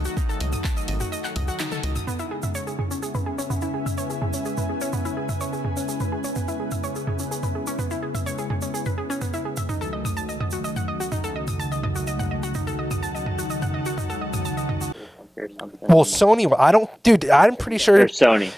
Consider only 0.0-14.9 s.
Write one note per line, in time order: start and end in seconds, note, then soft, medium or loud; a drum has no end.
0.00 2.03 D#3 medium
0.00 2.03 F#3 medium
0.00 2.03 A3 medium
0.00 2.07 D#4 medium
0.00 2.03 F#4 medium
0.00 2.07 A4 medium
0.00 3.57 F#5 medium
0.00 2.07 A5 medium
0.05 0.14 F#4 loud
0.05 shaker medium
0.17 0.28 D#4 loud
0.17 kick loud
0.17 shaker medium
0.29 0.38 A4 loud
0.29 shaker soft
0.40 0.55 C#2 loud
0.40 0.50 D#5 medium
0.40 open hi-hat loud
0.52 0.62 D#6 medium
0.52 mid tom medium
0.52 shaker medium
0.64 0.74 A5 loud
0.64 kick loud
0.64 clap loud
0.64 shaker medium
0.77 0.86 D#5 medium
0.77 shaker soft
0.88 1.03 G#1 medium
0.88 0.94 D#5 medium
0.88 open hi-hat loud
1.00 1.06 F#4 medium
1.00 mid tom medium
1.00 shaker medium
1.12 1.24 D#5 medium
1.12 shaker medium
1.24 1.33 F#5 medium
1.24 clap soft
1.24 shaker soft
1.36 1.50 C#2 medium
1.36 1.47 D#5 medium
1.36 mid tom medium
1.36 open hi-hat loud
1.48 1.57 F#4 loud
1.48 shaker medium
1.59 1.71 D#4 medium
1.59 clap loud
1.59 high tom medium
1.59 shaker medium
1.71 1.81 A4 loud
1.71 high tom medium
1.71 shaker soft
1.83 1.98 C#2 loud
1.83 1.93 D#5 medium
1.83 open hi-hat loud
1.96 2.05 D#6 medium
1.96 mid tom medium
1.96 shaker medium
2.07 9.65 C#3 medium
2.07 9.65 G#3 medium
2.07 9.65 B3 medium
2.07 2.19 B3 loud
2.07 11.03 C#4 medium
2.07 9.65 E4 medium
2.07 mid tom medium
2.07 shaker medium
2.19 2.29 E4 loud
2.19 shaker soft
2.31 2.41 G#4 medium
2.41 11.09 B4 medium
2.41 9.69 E5 medium
2.41 2.52 E5 medium
2.41 mid tom medium
2.41 shaker medium
2.48 9.69 G#5 medium
2.55 2.64 C#5 medium
2.55 shaker medium
2.67 2.76 G#4 medium
2.67 shaker soft
2.79 2.84 G#4 medium
2.79 mid tom medium
2.91 2.96 C#4 medium
2.91 shaker medium
3.02 3.14 G#4 medium
3.02 shaker medium
3.14 3.24 B4 medium
3.14 mid tom medium
3.14 shaker soft
3.26 3.38 G#4 medium
3.38 3.48 C#4 medium
3.38 shaker medium
3.50 3.62 B3 loud
3.50 mid tom medium
3.50 shaker medium
3.61 3.71 E4 loud
3.61 shaker soft
3.74 3.83 G#4 medium
3.86 3.95 E5 medium
3.86 mid tom medium
3.86 shaker medium
3.98 4.07 C#5 medium
3.98 shaker medium
4.10 4.19 G#4 medium
4.10 shaker soft
4.22 4.27 G#4 medium
4.22 mid tom medium
4.33 4.39 C#4 medium
4.33 shaker medium
4.45 4.57 G#4 medium
4.45 shaker medium
4.57 4.67 B4 medium
4.57 mid tom medium
4.57 shaker soft
4.69 4.81 G#4 medium
4.81 4.91 C#4 loud
4.81 shaker medium
4.93 5.05 B3 medium
4.93 mid tom medium
4.93 shaker medium
5.05 5.14 E4 loud
5.05 shaker soft
5.17 5.26 G#4 medium
5.29 5.38 E5 medium
5.29 mid tom medium
5.29 shaker medium
5.41 5.50 C#5 medium
5.41 shaker medium
5.53 5.62 G#4 medium
5.53 shaker soft
5.64 5.70 G#4 medium
5.64 mid tom medium
5.77 5.82 C#4 medium
5.77 shaker medium
5.88 6.00 G#4 medium
5.88 shaker medium
6.00 6.10 B4 medium
6.00 mid tom medium
6.00 shaker soft
6.12 6.24 G#4 medium
6.24 6.33 C#4 medium
6.24 shaker medium
6.35 6.47 B3 medium
6.35 mid tom medium
6.35 shaker medium
6.48 6.57 E4 medium
6.48 shaker soft
6.60 6.69 G#4 medium
6.71 6.81 E5 medium
6.71 mid tom medium
6.71 shaker medium
6.84 6.93 C#5 medium
6.84 shaker medium
6.95 7.05 G#4 medium
6.95 shaker soft
7.07 7.13 G#4 medium
7.07 mid tom medium
7.19 7.25 C#4 medium
7.19 shaker medium
7.31 7.43 G#4 medium
7.31 shaker medium
7.43 7.53 B4 medium
7.43 mid tom medium
7.43 shaker soft
7.55 7.67 G#4 medium
7.67 7.76 C#4 loud
7.67 shaker medium
7.79 7.90 B3 loud
7.79 mid tom medium
7.79 shaker medium
7.91 8.00 E4 medium
7.91 shaker soft
8.03 8.12 G#4 medium
8.15 8.24 E5 medium
8.15 mid tom medium
8.15 shaker medium
8.26 8.36 C#5 loud
8.26 shaker medium
8.38 8.48 G#4 medium
8.38 shaker soft
8.50 8.56 G#4 medium
8.50 mid tom medium
8.62 8.68 C#4 medium
8.62 shaker medium
8.74 8.85 G#4 medium
8.74 shaker medium
8.85 8.95 B4 medium
8.85 mid tom medium
8.85 shaker soft
8.98 9.09 G#4 medium
9.10 9.19 C#4 loud
9.10 shaker medium
9.21 9.33 B3 medium
9.21 mid tom medium
9.21 shaker medium
9.34 9.43 E4 loud
9.34 shaker soft
9.45 9.55 G#4 medium
9.57 9.67 E5 medium
9.57 mid tom medium
9.57 shaker medium
9.69 14.93 C#2 medium
9.69 14.93 C#3 medium
9.69 14.93 D#3 medium
9.69 14.93 F#3 medium
9.69 13.46 A3 medium
9.69 9.81 D#4 medium
9.69 14.93 F#4 medium
9.69 mid tom medium
9.69 shaker medium
9.81 9.90 A4 loud
9.81 shaker soft
9.93 10.02 D#5 medium
10.05 10.14 D#6 medium
10.05 mid tom medium
10.05 shaker medium
10.15 14.93 D#4 medium
10.15 10.26 A5 loud
10.15 shaker medium
10.29 10.38 D#5 medium
10.29 shaker soft
10.40 10.46 D#5 medium
10.40 mid tom medium
10.51 10.58 F#4 medium
10.51 shaker medium
10.64 10.76 D#5 medium
10.64 shaker medium
10.76 10.86 F#5 medium
10.76 mid tom medium
10.76 shaker soft
10.88 11.00 D#5 medium
11.00 11.09 F#4 medium
11.00 14.93 F#5 medium
11.00 shaker medium
11.12 11.23 D#4 medium
11.12 mid tom medium
11.12 shaker medium
11.24 11.33 A4 loud
11.24 shaker soft
11.36 11.45 D#5 medium
11.48 11.57 D#6 medium
11.48 mid tom medium
11.48 shaker medium
11.60 11.69 A5 loud
11.60 shaker medium
11.72 11.81 D#5 medium
11.72 14.93 A5 medium
11.72 shaker soft
11.83 11.89 D#5 medium
11.83 mid tom medium
11.95 12.01 F#4 medium
11.95 shaker medium
12.07 12.19 D#5 medium
12.07 shaker medium
12.19 12.29 F#5 medium
12.19 mid tom medium
12.19 shaker soft
12.31 12.43 D#5 medium
12.43 12.52 F#4 medium
12.43 shaker medium
12.54 12.66 D#4 medium
12.54 mid tom medium
12.54 shaker medium
12.67 12.76 A4 loud
12.67 shaker soft
12.79 12.88 D#5 medium
12.91 13.00 D#6 medium
12.91 mid tom medium
12.91 shaker medium
13.03 13.12 A5 medium
13.03 shaker medium
13.15 13.24 D#5 medium
13.15 shaker soft
13.26 13.32 D#5 medium
13.26 mid tom medium
13.38 13.44 F#4 medium
13.38 shaker medium
13.50 14.93 G#3 medium
13.50 13.62 D#5 medium
13.50 shaker medium
13.62 13.71 F#5 medium
13.62 mid tom medium
13.62 shaker soft
13.74 13.85 D#5 medium
13.86 13.95 F#4 loud
13.86 shaker medium
13.98 14.09 D#4 loud
13.98 mid tom medium
13.98 shaker medium
14.10 14.19 A4 loud
14.10 shaker soft
14.21 14.31 D#5 medium
14.33 14.43 D#6 medium
14.33 mid tom medium
14.33 shaker medium
14.45 14.55 A5 medium
14.45 shaker medium
14.57 14.67 D#5 medium
14.57 shaker soft
14.69 14.75 D#5 medium
14.69 mid tom medium
14.81 14.87 F#4 medium
14.81 shaker medium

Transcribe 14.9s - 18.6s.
or something. Well, Sony, I don't, dude. I'm pretty sure. or Sony.